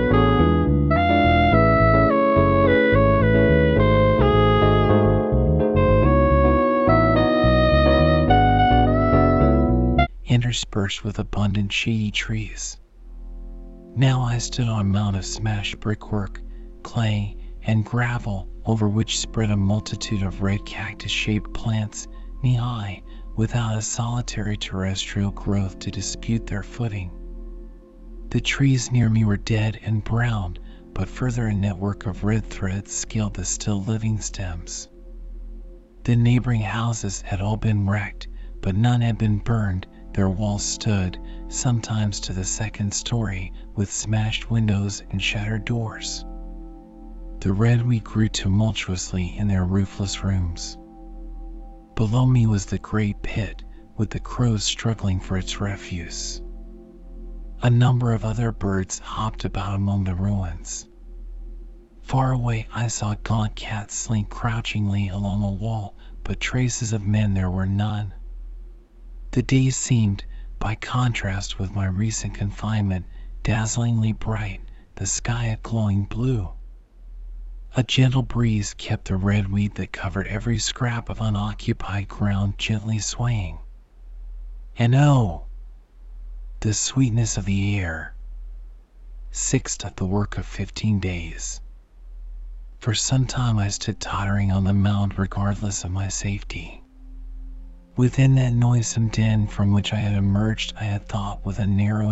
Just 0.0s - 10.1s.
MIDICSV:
0, 0, Header, 1, 4, 480
1, 0, Start_track
1, 0, Tempo, 563910
1, 1290, Time_signature, 4, 2, 24, 8
1, 8572, End_track
2, 0, Start_track
2, 0, Title_t, "Alto saxophone"
2, 0, Program_c, 0, 65
2, 0, Note_on_c, 0, 71, 101
2, 102, Note_off_c, 0, 71, 0
2, 115, Note_on_c, 0, 68, 83
2, 560, Note_off_c, 0, 68, 0
2, 770, Note_on_c, 0, 76, 83
2, 822, Note_on_c, 0, 77, 105
2, 835, Note_off_c, 0, 76, 0
2, 1308, Note_on_c, 0, 76, 110
2, 1321, Note_off_c, 0, 77, 0
2, 1791, Note_on_c, 0, 73, 105
2, 1803, Note_off_c, 0, 76, 0
2, 2275, Note_on_c, 0, 71, 109
2, 2288, Note_off_c, 0, 73, 0
2, 2514, Note_on_c, 0, 73, 95
2, 2526, Note_off_c, 0, 71, 0
2, 2747, Note_on_c, 0, 71, 95
2, 2760, Note_off_c, 0, 73, 0
2, 3218, Note_off_c, 0, 71, 0
2, 3231, Note_on_c, 0, 72, 100
2, 3587, Note_on_c, 0, 68, 91
2, 3600, Note_off_c, 0, 72, 0
2, 4538, Note_off_c, 0, 68, 0
2, 4906, Note_on_c, 0, 72, 83
2, 5146, Note_on_c, 0, 73, 95
2, 5158, Note_off_c, 0, 72, 0
2, 5857, Note_off_c, 0, 73, 0
2, 5861, Note_on_c, 0, 76, 99
2, 6078, Note_off_c, 0, 76, 0
2, 6096, Note_on_c, 0, 75, 110
2, 7018, Note_off_c, 0, 75, 0
2, 7065, Note_on_c, 0, 78, 125
2, 7281, Note_off_c, 0, 78, 0
2, 7309, Note_on_c, 0, 78, 116
2, 7523, Note_off_c, 0, 78, 0
2, 7549, Note_on_c, 0, 76, 98
2, 8236, Note_off_c, 0, 76, 0
2, 8503, Note_on_c, 0, 77, 106
2, 8572, Note_off_c, 0, 77, 0
2, 8572, End_track
3, 0, Start_track
3, 0, Title_t, "Tine electric piano"
3, 0, Program_c, 1, 4
3, 0, Control_c, 1, 64, 127
3, 0, Note_on_c, 1, 59, 76
3, 0, Note_on_c, 1, 62, 68
3, 0, Note_on_c, 1, 66, 66
3, 0, Note_on_c, 1, 69, 67
3, 0, Note_on_c, 1, 73, 81
3, 86, Note_off_c, 1, 59, 0
3, 86, Note_on_c, 1, 59, 76
3, 88, Note_off_c, 1, 62, 0
3, 88, Note_on_c, 1, 62, 68
3, 90, Note_off_c, 1, 66, 0
3, 90, Note_on_c, 1, 66, 71
3, 92, Note_off_c, 1, 69, 0
3, 92, Note_on_c, 1, 69, 70
3, 96, Note_off_c, 1, 73, 0
3, 96, Note_on_c, 1, 73, 90
3, 236, Note_off_c, 1, 59, 0
3, 237, Note_off_c, 1, 62, 0
3, 238, Note_off_c, 1, 66, 0
3, 239, Note_off_c, 1, 69, 0
3, 240, Note_off_c, 1, 73, 0
3, 327, Note_on_c, 1, 55, 56
3, 330, Note_on_c, 1, 62, 65
3, 332, Note_on_c, 1, 64, 65
3, 334, Note_on_c, 1, 65, 68
3, 338, Note_on_c, 1, 71, 77
3, 343, Control_c, 1, 64, 0
3, 382, Note_on_c, 1, 56, 73
3, 384, Note_off_c, 1, 55, 0
3, 481, Control_c, 1, 64, 127
3, 698, Note_off_c, 1, 62, 0
3, 699, Note_off_c, 1, 64, 0
3, 700, Note_off_c, 1, 65, 0
3, 702, Note_off_c, 1, 71, 0
3, 724, Note_off_c, 1, 56, 0
3, 925, Note_on_c, 1, 56, 68
3, 930, Note_on_c, 1, 62, 68
3, 931, Note_on_c, 1, 64, 62
3, 933, Note_on_c, 1, 65, 61
3, 936, Note_on_c, 1, 74, 79
3, 1148, Note_off_c, 1, 56, 0
3, 1150, Note_off_c, 1, 62, 0
3, 1151, Note_off_c, 1, 64, 0
3, 1152, Note_off_c, 1, 65, 0
3, 1154, Note_off_c, 1, 74, 0
3, 1290, Note_on_c, 1, 57, 70
3, 1291, Note_on_c, 1, 61, 65
3, 1293, Note_on_c, 1, 64, 71
3, 1296, Note_on_c, 1, 68, 65
3, 1298, Note_on_c, 1, 71, 75
3, 1303, Control_c, 1, 64, 0
3, 1427, Control_c, 1, 64, 127
3, 1510, Note_off_c, 1, 57, 0
3, 1511, Note_off_c, 1, 61, 0
3, 1512, Note_off_c, 1, 64, 0
3, 1513, Note_off_c, 1, 68, 0
3, 1515, Note_off_c, 1, 71, 0
3, 1643, Note_on_c, 1, 57, 78
3, 1648, Note_on_c, 1, 61, 68
3, 1649, Note_on_c, 1, 64, 67
3, 1653, Note_on_c, 1, 68, 66
3, 1654, Note_on_c, 1, 73, 78
3, 1867, Note_off_c, 1, 57, 0
3, 1869, Note_off_c, 1, 61, 0
3, 1870, Note_off_c, 1, 64, 0
3, 1872, Note_off_c, 1, 68, 0
3, 1872, Note_off_c, 1, 73, 0
3, 2005, Note_on_c, 1, 57, 77
3, 2007, Note_on_c, 1, 61, 74
3, 2009, Note_on_c, 1, 64, 71
3, 2012, Note_on_c, 1, 68, 68
3, 2015, Note_on_c, 1, 73, 86
3, 2154, Note_off_c, 1, 57, 0
3, 2155, Note_off_c, 1, 61, 0
3, 2157, Note_off_c, 1, 64, 0
3, 2158, Note_off_c, 1, 68, 0
3, 2160, Note_off_c, 1, 73, 0
3, 2243, Note_on_c, 1, 57, 69
3, 2247, Note_on_c, 1, 61, 69
3, 2250, Note_on_c, 1, 64, 63
3, 2251, Note_on_c, 1, 68, 66
3, 2255, Note_on_c, 1, 73, 84
3, 2614, Note_off_c, 1, 57, 0
3, 2616, Note_off_c, 1, 61, 0
3, 2617, Note_off_c, 1, 64, 0
3, 2618, Note_off_c, 1, 68, 0
3, 2620, Note_off_c, 1, 73, 0
3, 2844, Note_on_c, 1, 57, 69
3, 2845, Note_on_c, 1, 61, 66
3, 2848, Note_on_c, 1, 64, 66
3, 2848, Note_on_c, 1, 68, 62
3, 2851, Note_on_c, 1, 73, 72
3, 3067, Note_off_c, 1, 57, 0
3, 3068, Note_off_c, 1, 61, 0
3, 3069, Note_off_c, 1, 64, 0
3, 3069, Note_off_c, 1, 68, 0
3, 3071, Note_off_c, 1, 73, 0
3, 3201, Note_on_c, 1, 57, 74
3, 3204, Note_on_c, 1, 63, 70
3, 3207, Note_on_c, 1, 66, 64
3, 3210, Note_on_c, 1, 68, 62
3, 3210, Note_on_c, 1, 72, 81
3, 3220, Control_c, 1, 64, 0
3, 3360, Control_c, 1, 64, 127
3, 3425, Note_off_c, 1, 57, 0
3, 3427, Note_off_c, 1, 63, 0
3, 3429, Note_off_c, 1, 66, 0
3, 3430, Note_off_c, 1, 68, 0
3, 3430, Note_off_c, 1, 72, 0
3, 3557, Note_on_c, 1, 57, 73
3, 3561, Note_on_c, 1, 63, 62
3, 3564, Note_on_c, 1, 66, 64
3, 3568, Note_on_c, 1, 68, 66
3, 3569, Note_on_c, 1, 72, 77
3, 3783, Note_off_c, 1, 57, 0
3, 3785, Note_off_c, 1, 63, 0
3, 3787, Note_off_c, 1, 66, 0
3, 3789, Note_off_c, 1, 68, 0
3, 3790, Note_off_c, 1, 72, 0
3, 3925, Note_on_c, 1, 57, 80
3, 3925, Note_on_c, 1, 63, 72
3, 3929, Note_on_c, 1, 66, 73
3, 3932, Note_on_c, 1, 68, 65
3, 3934, Note_on_c, 1, 75, 91
3, 4074, Note_off_c, 1, 57, 0
3, 4074, Note_off_c, 1, 63, 0
3, 4076, Note_off_c, 1, 66, 0
3, 4078, Note_off_c, 1, 68, 0
3, 4078, Note_off_c, 1, 75, 0
3, 4162, Note_on_c, 1, 57, 88
3, 4164, Note_on_c, 1, 63, 85
3, 4167, Note_on_c, 1, 66, 78
3, 4172, Note_on_c, 1, 68, 77
3, 4173, Note_on_c, 1, 72, 95
3, 4533, Note_off_c, 1, 57, 0
3, 4534, Note_off_c, 1, 63, 0
3, 4535, Note_off_c, 1, 66, 0
3, 4538, Note_off_c, 1, 68, 0
3, 4539, Note_off_c, 1, 72, 0
3, 4759, Note_on_c, 1, 57, 70
3, 4763, Note_on_c, 1, 63, 64
3, 4765, Note_on_c, 1, 66, 61
3, 4767, Note_on_c, 1, 68, 61
3, 4770, Note_on_c, 1, 72, 76
3, 4984, Note_off_c, 1, 57, 0
3, 4986, Note_off_c, 1, 63, 0
3, 4987, Note_off_c, 1, 66, 0
3, 4989, Note_off_c, 1, 68, 0
3, 4990, Note_off_c, 1, 72, 0
3, 5125, Note_on_c, 1, 59, 69
3, 5127, Note_on_c, 1, 63, 61
3, 5128, Note_on_c, 1, 64, 68
3, 5132, Note_on_c, 1, 66, 60
3, 5134, Note_on_c, 1, 73, 76
3, 5139, Control_c, 1, 64, 0
3, 5312, Control_c, 1, 64, 127
3, 5347, Note_off_c, 1, 59, 0
3, 5348, Note_off_c, 1, 63, 0
3, 5349, Note_off_c, 1, 64, 0
3, 5351, Note_off_c, 1, 66, 0
3, 5352, Note_off_c, 1, 73, 0
3, 5481, Note_on_c, 1, 59, 73
3, 5485, Note_on_c, 1, 63, 66
3, 5487, Note_on_c, 1, 64, 65
3, 5488, Note_on_c, 1, 66, 64
3, 5490, Note_on_c, 1, 73, 74
3, 5706, Note_off_c, 1, 59, 0
3, 5707, Note_off_c, 1, 63, 0
3, 5708, Note_off_c, 1, 64, 0
3, 5709, Note_off_c, 1, 66, 0
3, 5710, Note_off_c, 1, 73, 0
3, 5843, Note_on_c, 1, 59, 76
3, 5848, Note_on_c, 1, 63, 75
3, 5851, Note_on_c, 1, 64, 71
3, 5851, Note_on_c, 1, 66, 71
3, 5855, Note_on_c, 1, 73, 89
3, 5993, Note_off_c, 1, 59, 0
3, 5995, Note_off_c, 1, 63, 0
3, 5997, Note_off_c, 1, 64, 0
3, 5997, Note_off_c, 1, 66, 0
3, 5999, Note_off_c, 1, 73, 0
3, 6083, Note_on_c, 1, 59, 72
3, 6087, Note_on_c, 1, 63, 67
3, 6090, Note_on_c, 1, 64, 62
3, 6092, Note_on_c, 1, 66, 65
3, 6095, Note_on_c, 1, 73, 73
3, 6454, Note_off_c, 1, 59, 0
3, 6456, Note_off_c, 1, 63, 0
3, 6457, Note_off_c, 1, 64, 0
3, 6458, Note_off_c, 1, 66, 0
3, 6459, Note_off_c, 1, 73, 0
3, 6685, Note_on_c, 1, 59, 82
3, 6686, Note_on_c, 1, 63, 76
3, 6689, Note_on_c, 1, 64, 78
3, 6690, Note_on_c, 1, 66, 73
3, 6696, Note_on_c, 1, 73, 93
3, 6907, Note_off_c, 1, 59, 0
3, 6908, Note_off_c, 1, 63, 0
3, 6910, Note_off_c, 1, 64, 0
3, 6910, Note_off_c, 1, 66, 0
3, 6913, Note_off_c, 1, 73, 0
3, 7044, Note_on_c, 1, 59, 74
3, 7048, Note_on_c, 1, 62, 66
3, 7050, Note_on_c, 1, 66, 61
3, 7050, Note_on_c, 1, 68, 65
3, 7054, Note_on_c, 1, 74, 86
3, 7060, Control_c, 1, 64, 0
3, 7210, Control_c, 1, 64, 127
3, 7267, Note_off_c, 1, 59, 0
3, 7269, Note_off_c, 1, 62, 0
3, 7270, Note_off_c, 1, 66, 0
3, 7270, Note_off_c, 1, 68, 0
3, 7272, Note_off_c, 1, 74, 0
3, 7409, Note_on_c, 1, 59, 75
3, 7409, Note_on_c, 1, 62, 62
3, 7411, Note_on_c, 1, 66, 67
3, 7414, Note_on_c, 1, 68, 64
3, 7416, Note_on_c, 1, 74, 77
3, 7629, Note_off_c, 1, 59, 0
3, 7630, Note_off_c, 1, 62, 0
3, 7631, Note_off_c, 1, 66, 0
3, 7632, Note_off_c, 1, 68, 0
3, 7633, Note_off_c, 1, 74, 0
3, 7766, Note_on_c, 1, 59, 81
3, 7768, Note_on_c, 1, 62, 72
3, 7768, Note_on_c, 1, 66, 73
3, 7773, Note_on_c, 1, 68, 73
3, 7775, Note_on_c, 1, 74, 80
3, 7914, Note_off_c, 1, 59, 0
3, 7915, Note_off_c, 1, 62, 0
3, 7916, Note_off_c, 1, 66, 0
3, 7918, Note_off_c, 1, 68, 0
3, 7919, Note_off_c, 1, 74, 0
3, 8002, Note_on_c, 1, 59, 75
3, 8008, Note_on_c, 1, 64, 68
3, 8009, Note_on_c, 1, 65, 67
3, 8010, Note_on_c, 1, 69, 66
3, 8013, Note_on_c, 1, 73, 80
3, 8021, Control_c, 1, 64, 0
3, 8175, Control_c, 1, 64, 127
3, 8373, Note_off_c, 1, 59, 0
3, 8376, Note_off_c, 1, 64, 0
3, 8377, Note_off_c, 1, 65, 0
3, 8377, Note_off_c, 1, 69, 0
3, 8379, Note_off_c, 1, 73, 0
3, 8572, End_track
4, 0, Start_track
4, 0, Title_t, "Fingered electric bass"
4, 0, Program_c, 2, 33
4, 90, Note_on_c, 2, 33, 86
4, 289, Note_off_c, 2, 33, 0
4, 331, Note_on_c, 2, 40, 108
4, 529, Note_off_c, 2, 40, 0
4, 571, Note_on_c, 2, 38, 94
4, 814, Note_off_c, 2, 38, 0
4, 814, Note_on_c, 2, 41, 91
4, 1011, Note_off_c, 2, 41, 0
4, 1055, Note_on_c, 2, 28, 87
4, 1252, Note_off_c, 2, 28, 0
4, 1291, Note_on_c, 2, 33, 94
4, 1489, Note_off_c, 2, 33, 0
4, 1531, Note_on_c, 2, 33, 101
4, 1729, Note_off_c, 2, 33, 0
4, 2012, Note_on_c, 2, 30, 92
4, 2308, Note_off_c, 2, 30, 0
4, 2486, Note_on_c, 2, 32, 85
4, 2686, Note_off_c, 2, 32, 0
4, 2726, Note_on_c, 2, 33, 94
4, 2926, Note_off_c, 2, 33, 0
4, 2970, Note_on_c, 2, 39, 92
4, 3168, Note_off_c, 2, 39, 0
4, 3203, Note_on_c, 2, 32, 108
4, 3503, Note_off_c, 2, 32, 0
4, 3565, Note_on_c, 2, 36, 92
4, 3666, Note_off_c, 2, 36, 0
4, 3688, Note_on_c, 2, 33, 85
4, 3887, Note_off_c, 2, 33, 0
4, 3928, Note_on_c, 2, 32, 80
4, 4127, Note_off_c, 2, 32, 0
4, 4166, Note_on_c, 2, 44, 110
4, 4266, Note_off_c, 2, 44, 0
4, 4289, Note_on_c, 2, 32, 91
4, 4388, Note_off_c, 2, 32, 0
4, 4528, Note_on_c, 2, 36, 86
4, 4627, Note_off_c, 2, 36, 0
4, 4651, Note_on_c, 2, 39, 83
4, 4749, Note_off_c, 2, 39, 0
4, 4890, Note_on_c, 2, 30, 93
4, 4989, Note_off_c, 2, 30, 0
4, 5009, Note_on_c, 2, 32, 91
4, 5108, Note_off_c, 2, 32, 0
4, 5131, Note_on_c, 2, 37, 103
4, 5329, Note_off_c, 2, 37, 0
4, 5365, Note_on_c, 2, 37, 89
4, 5565, Note_off_c, 2, 37, 0
4, 5850, Note_on_c, 2, 33, 86
4, 6147, Note_off_c, 2, 33, 0
4, 6330, Note_on_c, 2, 35, 93
4, 6528, Note_off_c, 2, 35, 0
4, 6569, Note_on_c, 2, 37, 91
4, 6767, Note_off_c, 2, 37, 0
4, 6803, Note_on_c, 2, 39, 99
4, 7004, Note_off_c, 2, 39, 0
4, 7045, Note_on_c, 2, 32, 108
4, 7344, Note_off_c, 2, 32, 0
4, 7406, Note_on_c, 2, 34, 91
4, 7526, Note_off_c, 2, 34, 0
4, 7526, Note_on_c, 2, 32, 93
4, 7725, Note_off_c, 2, 32, 0
4, 7766, Note_on_c, 2, 30, 95
4, 7966, Note_off_c, 2, 30, 0
4, 8003, Note_on_c, 2, 37, 118
4, 8204, Note_off_c, 2, 37, 0
4, 8245, Note_on_c, 2, 35, 93
4, 8445, Note_off_c, 2, 35, 0
4, 8481, Note_on_c, 2, 37, 86
4, 8572, Note_off_c, 2, 37, 0
4, 8572, End_track
0, 0, End_of_file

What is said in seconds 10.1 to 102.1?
interspersed with abundant shady trees. Now I stood on a mound of smashed brickwork, clay, and gravel over which spread a multitude of red cactus shaped plants, knee high, without a solitary terrestrial growth to dispute their footing. The trees near me were dead and brown, but further a network of red threads scaled the still living stems. The neighboring houses had all been wrecked, but none had been burned. Their walls stood, sometimes to the second story, with smashed windows and shattered doors. The red weed grew tumultuously in their roofless rooms. Below me was the great pit, with the crows struggling for its refuse. A number of other birds hopped about among the ruins. Far away I saw gaunt cats slink crouchingly along a wall, but traces of men there were none. The day seemed, by contrast with my recent confinement, dazzlingly bright, the sky a glowing blue. A gentle breeze kept the red weed that covered every scrap of unoccupied ground gently swaying. And oh! the sweetness of the air. Sixth of the work of fifteen days. For some time I stood tottering on the mound regardless of my safety. Within that noisome den from which I had emerged, I had thought with a narrow